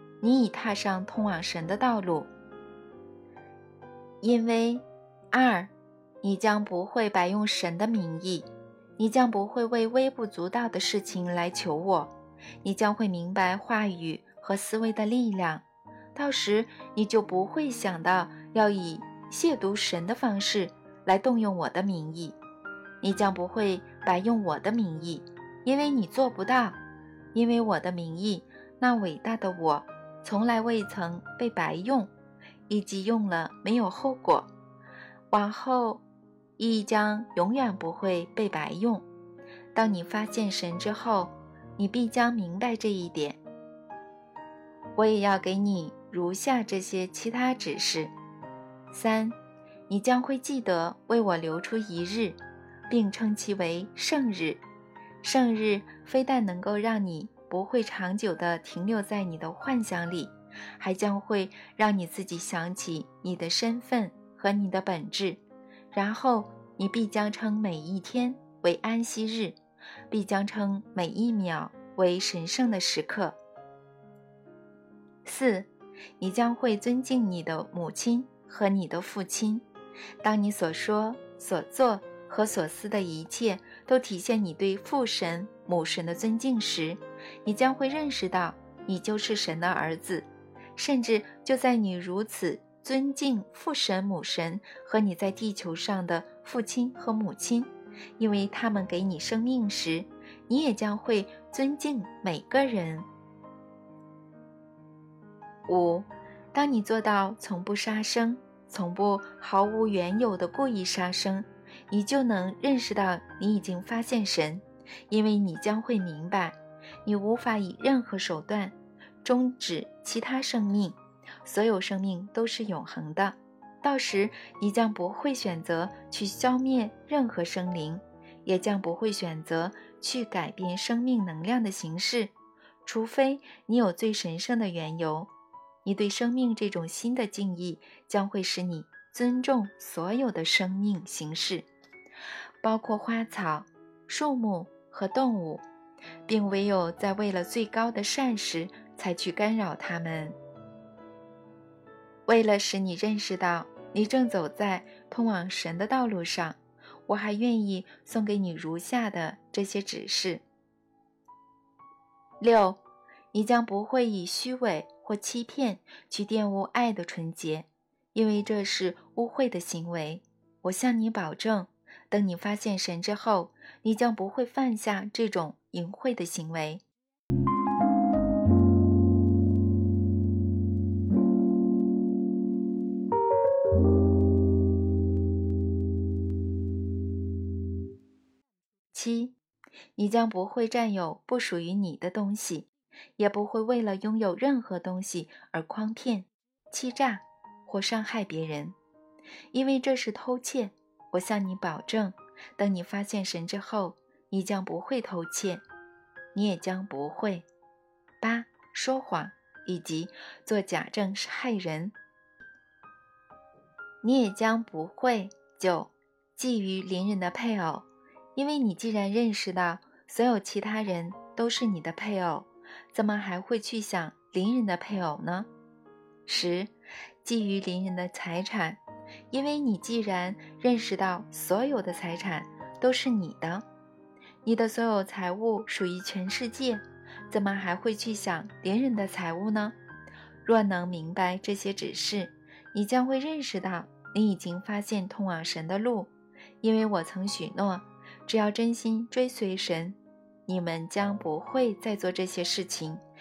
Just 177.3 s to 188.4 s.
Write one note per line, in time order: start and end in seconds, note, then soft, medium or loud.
177.30 177.41 F1 medium
177.30 177.75 G#3 medium
177.30 177.75 C4 medium
177.30 177.77 C#4 medium
177.30 177.77 F4 medium
177.47 177.65 C6 medium
177.67 177.79 G#5 medium
177.79 178.45 G#3 medium
177.79 178.46 C4 soft
177.79 178.47 C#4 soft
177.79 178.48 D#4 medium
177.79 178.11 F5 medium
178.13 178.29 G1 medium
178.13 178.44 D#5 medium
178.45 181.08 F#2 medium
178.45 181.09 G#3 medium
178.45 181.10 A#3 medium
178.49 181.11 C#4 medium
178.49 181.11 F4 medium
181.10 183.08 G3 medium
181.10 183.09 A#3 medium
181.10 183.10 C#4 medium
181.17 183.11 F4 medium
183.12 183.31 G4 soft
183.12 183.30 A#4 medium
183.12 183.44 A#5 medium
183.31 183.45 A#4 medium
183.31 183.43 C#5 medium
183.44 183.64 C5 medium
183.44 183.76 C#5 medium
183.65 183.83 G4 soft
183.65 183.97 A#4 medium
183.72 187.78 F2 medium
183.72 187.81 G#3 medium
183.78 187.84 C4 medium
183.78 187.87 D#4 medium
183.84 187.90 G4 medium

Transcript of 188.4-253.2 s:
七。你将不会占有不属于你的东西，也不会为了拥有任何东西而诓骗、欺诈或伤害别人，因为这是偷窃。我向你保证，等你发现神之后，你将不会偷窃，你也将不会八说谎以及做假证是害人，你也将不会九觊觎邻人的配偶。因为你既然认识到所有其他人都是你的配偶，怎么还会去想邻人的配偶呢？十，觊觎邻人的财产，因为你既然认识到所有的财产都是你的，你的所有财物属于全世界，怎么还会去想别人的财物呢？若能明白这些指示，你将会认识到你已经发现通往神的路，因为我曾许诺。只要真心追随神，你们将不会再做这些事情，